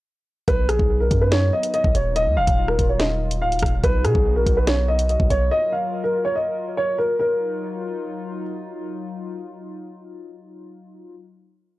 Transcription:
0.48 0.70 B1 loud
0.48 3.80 F#3 medium
0.48 2.14 B3 medium
0.48 3.80 D#4 medium
0.48 0.67 B4 loud
0.48 kick loud
0.48 closed hi-hat medium
0.69 0.79 A#1 loud
0.69 0.98 G#4 medium
0.69 cross-stick medium
0.69 closed hi-hat medium
0.79 1.10 B1 loud
0.79 kick loud
1.00 1.19 A#4 medium
1.11 1.51 F#2 loud
1.11 kick medium
1.11 closed hi-hat medium
1.21 1.31 B4 medium
1.32 1.51 C#5 medium
1.32 snare loud
1.32 closed hi-hat medium
1.53 1.72 D#5 medium
1.63 closed hi-hat medium
1.74 1.93 D#5 medium
1.74 closed hi-hat medium
1.84 1.94 B1 loud
1.84 kick loud
1.95 2.28 D#1 loud
1.95 2.14 C#5 medium
1.95 closed hi-hat medium
2.16 3.82 F4 medium
2.16 2.35 D#5 loud
2.16 closed hi-hat medium
2.26 2.38 D#2 loud
2.37 2.47 D#1 loud
2.37 2.66 F5 loud
2.47 2.77 D#1 loud
2.47 kick loud
2.47 closed hi-hat medium
2.68 2.87 A#4 medium
2.68 cross-stick medium
2.79 3.43 D#1 loud
2.79 kick medium
2.79 closed hi-hat medium
2.89 2.99 C#5 medium
3.00 3.39 D#5 medium
3.00 snare loud
3.00 closed hi-hat medium
3.31 closed hi-hat medium
3.42 3.54 C#1 loud
3.42 3.81 F5 medium
3.52 3.62 D#1 loud
3.52 closed hi-hat soft
3.59 3.83 D#1 loud
3.59 kick medium
3.59 cross-stick loud
3.59 closed hi-hat medium
3.66 closed hi-hat medium
3.84 4.06 B1 loud
3.84 5.50 B3 medium
3.84 5.50 D#4 medium
3.84 5.50 F#4 medium
3.84 4.03 B4 loud
3.84 kick loud
3.84 closed hi-hat medium
4.04 4.14 B2 loud
4.04 4.34 G#4 medium
4.04 cross-stick medium
4.04 closed hi-hat medium
4.15 4.37 B1 loud
4.15 kick loud
4.36 4.46 A#1 loud
4.36 4.55 A#4 medium
4.46 5.17 B1 loud
4.46 kick medium
4.46 closed hi-hat medium
4.57 4.66 B4 medium
4.67 4.86 C#5 medium
4.67 snare loud
4.67 closed hi-hat medium
4.88 5.07 D#5 medium
4.99 closed hi-hat medium
5.09 5.28 D#5 medium
5.09 closed hi-hat medium
5.20 5.30 B1 loud
5.20 kick loud
5.30 5.51 B1 loud
5.30 5.49 C#5 medium
5.30 closed hi-hat medium
5.51 7.17 F#3 medium
5.51 7.18 F4 medium
5.51 7.18 A#4 medium
5.51 5.70 D#5 loud
5.72 6.02 F5 medium
6.04 6.23 A#4 medium
6.25 6.34 C#5 medium
6.35 6.75 D#5 medium
6.77 6.96 C#5 medium
6.98 7.17 A#4 medium
7.19 11.15 F#3 medium
7.19 11.15 D#4 medium
7.19 11.15 F4 medium
7.19 8.41 A#4 medium

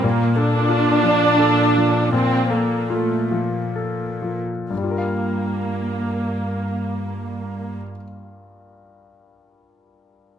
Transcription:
0.02 4.38 A#2 medium
0.02 2.09 A#2 soft
0.02 0.35 A#3 medium
0.35 2.11 D4 medium
0.35 0.89 A4 soft
0.68 1.24 F4 soft
1.03 1.60 F3 soft
1.39 1.98 A4 soft
1.75 2.35 F3 soft
2.12 4.67 A#2 soft
2.12 2.50 C4 medium
2.50 2.90 A#3 medium
2.50 3.14 A4 soft
2.90 3.31 A3 medium
2.90 3.57 F4 soft
3.31 4.02 F3 soft
3.76 4.52 A4 soft
4.22 4.71 F3 soft
4.70 7.76 G2 soft
4.70 7.76 A#3 soft
4.77 7.83 G3 soft
4.84 7.90 F4 soft
4.91 7.97 A#4 soft
4.98 8.04 F5 soft

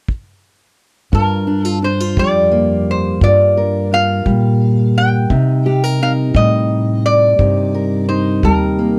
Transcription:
0.08 kick medium
1.12 3.20 G2 medium
1.12 2.14 G2 medium
1.12 1.47 F4 medium
1.12 1.65 A#4 medium
1.12 kick medium
1.47 1.65 D4 medium
1.65 1.82 F4 soft
1.65 1.84 A4 medium
1.82 2.00 D4 medium
1.82 2.19 C5 medium
2.00 3.21 F4 medium
2.17 3.18 F2 medium
2.17 4.25 G3 medium
2.17 2.90 D5 medium
2.17 kick medium
2.52 5.33 A#3 medium
2.91 3.23 C5 medium
3.21 5.30 G2 medium
3.21 4.23 G2 medium
3.21 3.91 F4 medium
3.21 3.94 D5 medium
3.21 kick medium
3.57 5.33 A#4 medium
3.93 5.27 F4 medium
3.93 4.97 F5 loud
4.26 5.27 A#2 medium
4.26 6.34 G3 medium
4.26 kick medium
4.98 5.72 G5 medium
5.30 7.38 C3 medium
5.30 6.32 C3 medium
5.30 6.00 D#4 medium
5.30 kick medium
5.66 5.84 G4 medium
5.72 6.02 F5 medium
5.84 7.73 A#4 medium
6.03 7.38 D#4 medium
6.03 6.12 F5 medium
6.34 7.36 A2 medium
6.34 8.44 G3 medium
6.34 7.05 D#5 medium
6.34 kick medium
7.06 8.08 D5 medium
7.39 8.40 G2 medium
7.39 8.99 C3 medium
7.39 8.08 D#4 medium
7.39 kick medium
7.75 8.99 A#4 medium
8.09 8.99 D#4 medium
8.09 8.44 C5 medium
8.43 8.99 D#2 medium
8.43 8.99 G3 medium
8.43 8.99 A#4 medium
8.43 kick medium
8.79 8.99 A#3 soft

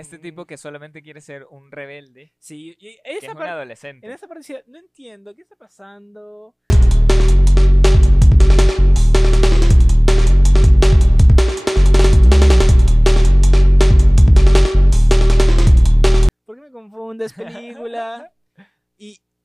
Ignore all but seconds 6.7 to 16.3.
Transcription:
6.72 7.30 D#1 loud
6.72 kick loud
6.72 closed hi-hat medium
6.82 closed hi-hat soft
6.91 closed hi-hat medium
7.10 snare loud
7.10 closed hi-hat medium
7.20 snare soft
7.28 8.67 F#1 loud
7.28 closed hi-hat medium
7.47 closed hi-hat medium
7.57 snare soft
7.84 snare loud
7.84 closed hi-hat medium
7.94 kick loud
8.03 closed hi-hat medium
8.22 kick loud
8.22 closed hi-hat medium
8.32 kick loud
8.40 snare soft
8.40 closed hi-hat medium
8.50 snare soft
8.59 snare loud
8.59 closed hi-hat medium
8.69 snare medium
8.78 8.95 F#1 loud
8.96 10.28 D#1 medium
8.96 open hi-hat medium
9.15 snare loud
9.15 closed hi-hat medium
9.25 snare soft
9.33 snare soft
9.33 closed hi-hat medium
9.43 snare loud
9.43 closed hi-hat medium
9.52 snare soft
9.62 snare soft
9.62 closed hi-hat medium
9.70 kick loud
9.70 closed hi-hat medium
9.80 closed hi-hat soft
9.89 closed hi-hat medium
10.08 snare loud
10.08 closed hi-hat medium
10.18 snare soft
10.26 11.00 F#1 loud
10.26 closed hi-hat medium
10.45 closed hi-hat medium
10.55 snare medium
10.64 kick loud
10.64 closed hi-hat medium
10.82 snare loud
10.82 closed hi-hat medium
10.92 kick loud
11.01 11.37 D#1 loud
11.01 closed hi-hat medium
11.19 kick loud
11.19 closed hi-hat medium
11.30 kick loud
11.38 snare loud
11.38 closed hi-hat medium
11.48 snare soft
11.57 closed hi-hat medium
11.67 snare loud
11.67 closed hi-hat medium
11.76 12.24 F#1 loud
11.76 snare soft
11.86 closed hi-hat medium
11.94 snare medium
11.94 closed hi-hat medium
11.99 snare medium
11.99 closed hi-hat medium
12.04 snare loud
12.04 closed hi-hat medium
12.13 kick loud
12.13 closed hi-hat medium
12.23 12.52 C#2 loud
12.23 closed hi-hat soft
12.32 snare loud
12.32 closed hi-hat medium
12.42 snare loud
12.42 closed hi-hat medium
12.50 12.59 A#1 medium
12.50 snare loud
12.50 closed hi-hat medium
12.60 12.68 D#1 medium
12.60 snare loud
12.60 closed hi-hat medium
12.69 13.26 D#1 loud
12.69 kick loud
12.69 closed hi-hat medium
12.79 closed hi-hat soft
12.88 closed hi-hat medium
13.06 snare loud
13.06 closed hi-hat medium
13.16 snare soft
13.25 14.64 F#1 loud
13.25 closed hi-hat medium
13.43 closed hi-hat medium
13.53 snare soft
13.81 snare loud
13.81 closed hi-hat medium
13.91 kick loud
13.99 closed hi-hat medium
14.18 kick loud
14.18 closed hi-hat loud
14.28 kick loud
14.36 snare medium
14.36 closed hi-hat medium
14.47 snare soft
14.55 snare loud
14.55 closed hi-hat medium
14.65 snare soft
14.74 14.91 F#1 loud
14.92 16.24 D#1 medium
14.92 open hi-hat medium
15.11 snare loud
15.11 closed hi-hat medium
15.21 snare soft
15.30 snare soft
15.30 closed hi-hat medium
15.40 snare loud
15.40 closed hi-hat medium
15.49 snare soft
15.58 snare soft
15.58 closed hi-hat medium
15.67 kick loud
15.67 closed hi-hat medium
15.77 closed hi-hat soft
15.86 closed hi-hat medium
16.04 snare loud
16.04 closed hi-hat medium
16.14 snare soft
16.23 16.29 F#1 loud
16.23 closed hi-hat medium

